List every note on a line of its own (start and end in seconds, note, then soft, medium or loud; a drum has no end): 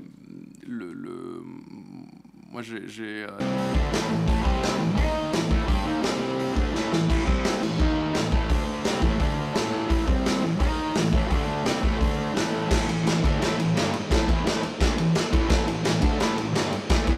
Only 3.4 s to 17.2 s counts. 3.40 3.72 C3 loud
3.40 3.74 G3 loud
3.40 3.74 C4 loud
3.58 open hi-hat medium
3.73 3.91 D3 medium
3.73 3.92 A3 medium
3.73 3.91 D4 loud
3.73 kick loud
3.91 4.08 A2 medium
3.91 4.09 E3 loud
3.91 4.10 A3 loud
3.91 snare loud
3.91 open hi-hat medium
4.09 4.24 A2 medium
4.09 4.24 E3 medium
4.26 4.44 A2 loud
4.26 4.45 E3 loud
4.26 4.45 A3 loud
4.26 kick loud
4.26 open hi-hat medium
4.44 4.78 C3 loud
4.44 4.79 G3 loud
4.44 4.80 C4 loud
4.44 kick loud
4.63 snare loud
4.63 open hi-hat medium
4.79 4.95 A2 medium
4.79 4.96 E3 medium
4.95 5.31 D#3 medium
4.95 5.31 A#3 loud
4.95 5.32 D#4 loud
4.95 kick loud
4.95 open hi-hat medium
5.32 5.46 A2 medium
5.32 5.47 E3 medium
5.32 snare loud
5.32 open hi-hat medium
5.50 5.67 A2 medium
5.50 5.66 E3 medium
5.50 5.67 A3 medium
5.50 kick loud
5.67 5.84 G3 medium
5.67 5.85 D4 loud
5.67 5.85 G4 loud
5.67 kick loud
5.67 open hi-hat medium
5.84 6.01 D#3 medium
5.84 6.02 A#3 loud
5.84 6.02 D#4 loud
6.02 6.54 C3 medium
6.02 6.55 G3 loud
6.02 6.55 C4 loud
6.02 snare loud
6.02 open hi-hat medium
6.39 open hi-hat medium
6.54 6.72 D3 medium
6.54 6.73 A3 loud
6.54 6.73 D4 medium
6.54 kick loud
6.73 6.90 A2 medium
6.73 6.91 E3 medium
6.73 6.91 A3 medium
6.73 snare medium
6.92 7.06 A2 medium
6.92 7.06 E3 medium
6.92 snare medium
7.09 7.25 A2 loud
7.09 7.26 E3 loud
7.09 7.26 A3 loud
7.09 kick loud
7.09 crash loud
7.25 7.60 C3 loud
7.25 7.61 G3 loud
7.25 7.61 C4 loud
7.25 kick loud
7.44 snare loud
7.44 open hi-hat medium
7.62 7.76 A2 medium
7.62 7.76 E3 medium
7.62 crash medium
7.79 8.14 D#3 loud
7.79 8.14 A#3 medium
7.79 8.14 D#4 loud
7.79 kick loud
8.14 8.28 A2 medium
8.14 8.29 E3 medium
8.14 snare loud
8.14 open hi-hat medium
8.32 8.49 A2 medium
8.32 8.49 E3 medium
8.32 8.49 A3 loud
8.32 kick loud
8.50 8.84 D3 medium
8.50 8.85 A3 loud
8.50 8.85 D4 loud
8.50 kick loud
8.50 open hi-hat medium
8.85 9.02 C3 loud
8.85 9.02 G3 loud
8.85 9.02 C4 loud
8.85 snare loud
8.85 open hi-hat medium
9.02 9.19 A2 medium
9.02 9.20 E3 medium
9.02 9.19 A3 loud
9.02 kick loud
9.20 9.54 D3 medium
9.20 9.55 A3 medium
9.20 9.55 D4 loud
9.20 kick loud
9.20 open hi-hat medium
9.54 9.87 A2 medium
9.54 9.87 E3 medium
9.54 9.88 A3 loud
9.54 snare loud
9.54 open hi-hat medium
9.88 10.06 A2 loud
9.88 10.07 E3 loud
9.88 10.07 A3 loud
9.88 kick loud
9.88 open hi-hat medium
10.07 10.42 C3 loud
10.07 10.42 G3 loud
10.07 10.43 C4 loud
10.07 kick loud
10.26 snare loud
10.26 open hi-hat medium
10.43 10.60 A2 medium
10.43 10.60 E3 medium
10.60 10.95 D#3 medium
10.60 10.95 A#3 loud
10.60 10.96 D#4 loud
10.60 kick loud
10.60 open hi-hat medium
10.95 11.10 A2 medium
10.95 11.10 E3 medium
10.95 snare loud
10.95 open hi-hat medium
11.13 11.30 A2 medium
11.13 11.31 E3 medium
11.13 11.31 A3 medium
11.13 kick loud
11.30 11.64 D3 medium
11.30 11.65 A3 loud
11.30 11.65 D4 loud
11.30 kick loud
11.30 open hi-hat medium
11.64 11.82 C3 medium
11.64 11.82 G3 loud
11.64 11.83 C4 loud
11.64 snare loud
11.64 open hi-hat medium
11.82 11.98 A2 medium
11.82 11.99 E3 medium
11.82 11.98 A3 loud
11.82 kick loud
11.99 12.33 D3 loud
11.99 12.34 A3 loud
11.99 12.35 D4 loud
11.99 kick loud
11.99 open hi-hat medium
12.34 12.67 A2 medium
12.34 12.67 E3 medium
12.34 12.68 A3 medium
12.34 snare loud
12.34 open hi-hat medium
12.68 12.86 A2 loud
12.68 12.87 E3 loud
12.68 12.87 A3 loud
12.68 kick loud
12.68 snare loud
12.68 crash loud
12.87 13.02 A2 medium
12.87 13.02 E3 medium
12.87 ride medium
13.04 13.19 A2 medium
13.04 13.19 E3 medium
13.04 snare loud
13.04 ride loud
13.23 13.39 D3 loud
13.23 13.40 A3 medium
13.23 13.41 D4 loud
13.23 kick loud
13.23 ride medium
13.39 13.55 A2 medium
13.39 13.56 E3 loud
13.39 13.58 A3 loud
13.39 snare loud
13.39 ride loud
13.57 13.72 A2 medium
13.57 13.72 E3 medium
13.57 ride medium
13.75 13.92 G2 loud
13.75 13.93 D3 medium
13.75 13.93 G3 loud
13.75 snare loud
13.75 ride loud
13.93 muted distorted electric guitar stroke medium
13.93 ride medium
14.10 14.27 A2 medium
14.10 14.26 E3 loud
14.10 14.28 A3 loud
14.10 kick loud
14.10 snare loud
14.10 ride loud
14.28 14.44 E3 loud
14.28 14.45 B3 loud
14.28 14.45 E4 loud
14.28 kick loud
14.28 ride medium
14.44 14.62 A2 loud
14.44 14.62 E3 loud
14.44 14.63 A3 loud
14.44 snare loud
14.44 ride loud
14.63 muted distorted electric guitar stroke medium
14.63 ride medium
14.80 14.97 D3 loud
14.80 14.97 A3 loud
14.80 14.98 D4 loud
14.80 kick loud
14.80 snare loud
14.80 ride loud
14.97 15.12 A2 medium
14.97 15.12 E3 medium
14.97 ride medium
15.15 snare loud
15.15 ride loud
15.32 15.47 A2 medium
15.32 15.48 E3 loud
15.32 15.48 A3 medium
15.32 kick loud
15.32 ride medium
15.49 15.66 A2 loud
15.49 15.66 E3 loud
15.49 15.67 A3 loud
15.49 kick loud
15.49 snare loud
15.49 ride loud
15.67 15.81 A2 medium
15.67 15.81 E3 medium
15.67 ride medium
15.84 15.98 A2 medium
15.84 15.99 E3 medium
15.84 snare loud
15.84 ride loud
16.01 16.18 D3 loud
16.01 16.19 A3 loud
16.01 16.20 D4 loud
16.01 kick loud
16.01 ride medium
16.19 16.36 A2 loud
16.19 16.36 E3 loud
16.19 16.37 A3 loud
16.19 snare loud
16.19 ride loud
16.37 16.51 A2 medium
16.37 16.52 E3 medium
16.37 ride medium
16.54 16.71 G2 medium
16.54 16.72 D3 loud
16.54 16.72 G3 loud
16.54 snare loud
16.54 ride loud
16.72 muted distorted electric guitar stroke medium
16.72 ride medium
16.89 17.07 A2 loud
16.89 17.06 E3 loud
16.89 17.07 A3 loud
16.89 kick loud
16.89 snare loud
16.89 ride loud
17.07 17.18 E3 medium
17.07 17.18 B3 loud
17.07 17.18 E4 loud
17.07 kick loud
17.07 ride medium